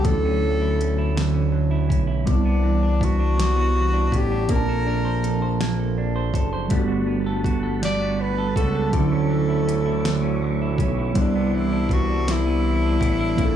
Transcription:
Already playing: G3 B3 F#4 A4
0.02 D2 E3 A3 A4, kick, closed hi-hat
0.06 D3 F#3 C#4
0.11 E4
0.25 C#4
0.44 F#3
0.61 E4
0.81 C#4, closed hi-hat
0.98 E4
1.16 D3, snare, closed hi-hat
1.34 C#4
1.52 F#3
1.71 E4
1.89 B1 C#4, kick, closed hi-hat
2.07 E4
2.24 C2 C3 G3 B3, kick, closed hi-hat
2.29 C3 D4
2.33 E4
2.45 B3
2.63 E3
2.83 D4
3.01 B3 F#4, kick, closed hi-hat
3.19 D4
3.37 C3, snare, closed hi-hat
3.56 B3
3.75 E3
3.93 D4
4.12 A1 B3 G4, kick, closed hi-hat
4.32 D4
4.46 A#1 F3 A#3, kick, closed hi-hat
4.51 C4 C#4 A#4
4.56 A5
4.60 D4
4.69 A4
4.86 D4
5.05 C5
5.24 A4, closed hi-hat
5.42 C5
5.61 A#3, snare, closed hi-hat
5.79 A4
5.98 D4
6.16 C5
6.34 F#1 A4, kick, closed hi-hat
6.53 C5
6.68 G1 G3 A3 F#5 A5 B5, kick, closed hi-hat
6.73 B3 D4
6.78 F#4
6.88 F#4
7.07 B3
7.26 A4
7.44 F#4, kick, closed hi-hat
7.63 A4
7.82 G3 D5, snare, closed hi-hat
8.01 F#4
8.19 B3 B4
8.38 A4
8.56 C#2 F#4 A4, kick, closed hi-hat
8.75 A4
8.90 D2 D3 F#3 A3 F#4 A4 E5 C#6 D6, kick, closed hi-hat
8.96 D3 C#4
9.00 E4
9.12 C#4
9.30 F#3
9.49 E4
9.67 C#4, closed hi-hat
9.86 E4
10.04 D3, snare, closed hi-hat
10.23 C#4
10.42 F#3
10.62 E4
10.78 B1 C#4, kick, closed hi-hat
10.98 E4
11.12 G3 B3 C6 D6, kick, closed hi-hat
11.17 C2 C3 D4
11.22 E4
11.35 B3
11.54 E3 E4
11.72 D4
11.89 B3 F#4, kick, closed hi-hat
12.10 D4
12.28 C3 E4, snare, closed hi-hat
12.46 B3
12.64 E3
12.82 D4
13.01 A1 B3, kick, closed hi-hat
13.19 D4
13.35 F3 A#3, kick, closed hi-hat
13.39 A#1 C4 D4 A5 C6
13.44 A4

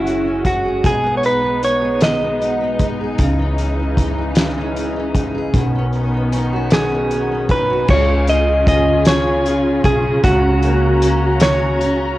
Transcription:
Already playing: F#1 F#2 G#3 C#4 E4 F#4 G#4
0.06 F#4, closed hi-hat
0.25 C#4
0.45 F#4, kick, closed hi-hat
0.65 G#4
0.84 B1 B2 B3 D#4 G#4, kick, closed hi-hat
1.04 B3
1.18 C#5
1.23 D#4 B4, closed hi-hat
1.44 B3
1.63 D#4 C#5, closed hi-hat
1.82 G#4
2.01 B2 D#5, snare, closed hi-hat
2.21 B3
2.41 D#4, closed hi-hat
2.61 B3
2.79 D#4, kick, closed hi-hat
3.01 G#4
3.18 C#2 C#3 E3, kick, closed hi-hat
3.39 C#4
3.58 D#4, closed hi-hat
3.79 C#4
3.97 D#4, kick, closed hi-hat
4.18 G#4
4.35 C#3, snare, closed hi-hat
4.58 C#4
4.76 D#4, closed hi-hat
4.96 C#4
5.15 D#4, kick, closed hi-hat
5.34 G#4
5.53 B1 B2 D#3 B3 C#4, kick, closed hi-hat
5.75 C#4
5.93 D#4, closed hi-hat
6.14 C#4
6.32 D#4, closed hi-hat
6.53 F#4
6.71 B2 G#4, snare, closed hi-hat
6.92 C#4
7.11 D#4, closed hi-hat
7.32 C#4
7.49 D#4 B4, kick, closed hi-hat
7.70 F#4
7.88 C#2 C#3 C#4 F4 G#4 C#5, kick, crash
8.27 C#4 D#5, closed hi-hat
8.67 F4 D#5, kick, closed hi-hat
9.05 C#4 C#5, snare, closed hi-hat
9.46 F4, closed hi-hat
9.84 B1 G#4, kick, closed hi-hat
10.24 C#2 C#3 F#4 A#5, kick, closed hi-hat
10.63 A#3, closed hi-hat
11.02 C#4, closed hi-hat
11.40 C#5, snare, closed hi-hat
11.81 C#4, closed hi-hat

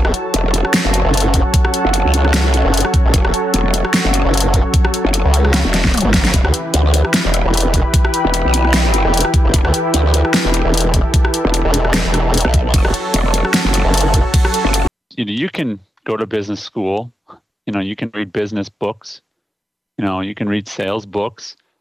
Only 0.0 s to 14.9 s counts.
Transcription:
Already playing: F#3 C#4 E4 F#4 A4 B4 C#5 A5 B5
0.05 E1, cross-stick
0.14 closed hi-hat
0.27 F#5
0.31 E1 A4, closed hi-hat
0.54 closed hi-hat
0.65 cross-stick
0.74 snare, closed hi-hat
0.85 F#1
0.94 closed hi-hat
1.05 F#1
1.14 closed hi-hat
1.17 closed hi-hat
1.20 closed hi-hat
1.34 kick, closed hi-hat
1.54 kick, closed hi-hat
1.65 cross-stick
1.74 closed hi-hat
1.85 F#1
1.94 closed hi-hat
2.05 C#2
2.14 closed hi-hat
2.25 cross-stick
2.34 snare, closed hi-hat
2.46 C2
2.54 closed hi-hat
2.65 F#1
2.74 closed hi-hat
2.77 closed hi-hat
2.80 closed hi-hat
2.85 cross-stick
2.94 kick, closed hi-hat
3.05 A1
3.14 F#1, kick, closed hi-hat
3.25 E1, cross-stick
3.34 closed hi-hat
3.54 E1, closed hi-hat
3.74 closed hi-hat
3.85 cross-stick
3.94 snare, closed hi-hat
4.05 F#1
4.14 closed hi-hat
4.25 F#1
4.34 closed hi-hat
4.37 closed hi-hat
4.40 closed hi-hat
4.54 kick, closed hi-hat
4.74 kick, closed hi-hat
4.85 cross-stick
4.94 closed hi-hat
5.05 F#1
5.14 closed hi-hat
5.25 C#2
5.34 closed hi-hat
5.45 cross-stick
5.54 snare, closed hi-hat
5.65 E1
5.74 snare, closed hi-hat
5.85 kick, snare
5.94 closed hi-hat, mid tom
5.97 closed hi-hat
6.01 closed hi-hat
6.05 G1, mid tom
6.14 kick, snare, closed hi-hat
6.25 snare, closed hi-hat
6.34 E1 E3 E4 G4 B4, kick, closed hi-hat
6.45 D2, cross-stick
6.53 B4, closed hi-hat
6.74 D2 G5, closed hi-hat
6.94 closed hi-hat
7.05 cross-stick
7.14 snare, closed hi-hat
7.21 E1 B5
7.34 closed hi-hat
7.45 E1
7.54 closed hi-hat
7.57 closed hi-hat
7.60 closed hi-hat
7.74 kick, closed hi-hat
7.94 kick, closed hi-hat
8.05 cross-stick
8.14 closed hi-hat
8.25 E1
8.34 closed hi-hat
8.45 B1
8.54 closed hi-hat
8.65 cross-stick
8.74 snare, closed hi-hat
8.94 closed hi-hat
9.05 E1
9.14 closed hi-hat
9.17 closed hi-hat
9.21 closed hi-hat
9.25 cross-stick
9.34 kick, closed hi-hat
9.45 G1
9.54 E1 A4, kick, closed hi-hat
9.65 D2, cross-stick
9.74 closed hi-hat
9.94 D2, closed hi-hat
10.10 A5, closed hi-hat
10.25 cross-stick
10.34 snare, closed hi-hat
10.45 E1
10.54 closed hi-hat
10.65 E1
10.74 closed hi-hat
10.77 closed hi-hat
10.80 closed hi-hat
10.94 kick, closed hi-hat
11.14 kick, closed hi-hat
11.25 cross-stick
11.34 closed hi-hat
11.45 E1
11.54 closed hi-hat
11.65 E1
11.74 closed hi-hat
11.85 cross-stick
11.94 snare, closed hi-hat
12.05 E1
12.14 cross-stick, closed hi-hat
12.34 closed hi-hat
12.38 closed hi-hat
12.41 closed hi-hat
12.45 B1, cross-stick
12.54 kick, closed hi-hat
12.74 F#1 F#3 C#4 F#4 C#5, kick, closed hi-hat, ride
12.85 E1, cross-stick
12.94 closed hi-hat
13.03 A4
13.14 E1, closed hi-hat, ride
13.29 F#5
13.34 closed hi-hat
13.45 cross-stick
13.54 snare, closed hi-hat, ride
13.65 F#1
13.74 closed hi-hat
13.85 F#1
13.94 closed hi-hat, ride
13.97 closed hi-hat
14.01 closed hi-hat
14.14 kick, closed hi-hat
14.34 kick, closed hi-hat, ride
14.45 cross-stick
14.54 closed hi-hat
14.65 F#1
14.74 closed hi-hat, ride

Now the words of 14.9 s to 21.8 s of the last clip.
you know you can go to business school, you know, you can read business books, you know, you can read sales books.